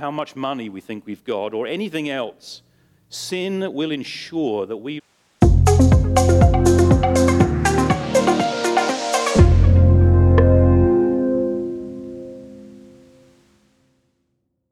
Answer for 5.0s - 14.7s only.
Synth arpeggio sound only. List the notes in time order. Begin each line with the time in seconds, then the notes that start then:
5.42 F4
5.67 G#4
5.79 C4
5.92 C5
6.16 C5
6.29 F4
6.41 F5
6.66 F4
6.79 F4
6.91 C4
7.16 C5
7.28 C5
7.40 F4
7.65 G4
7.78 C4
7.90 C#5
8.15 C5
8.27 F4
8.40 F5
8.64 F4
8.77 F4
8.89 C4
9.14 C5
9.27 C#5
9.39 F4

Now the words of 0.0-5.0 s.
how much money we think we've got or anything else, sin will ensure that we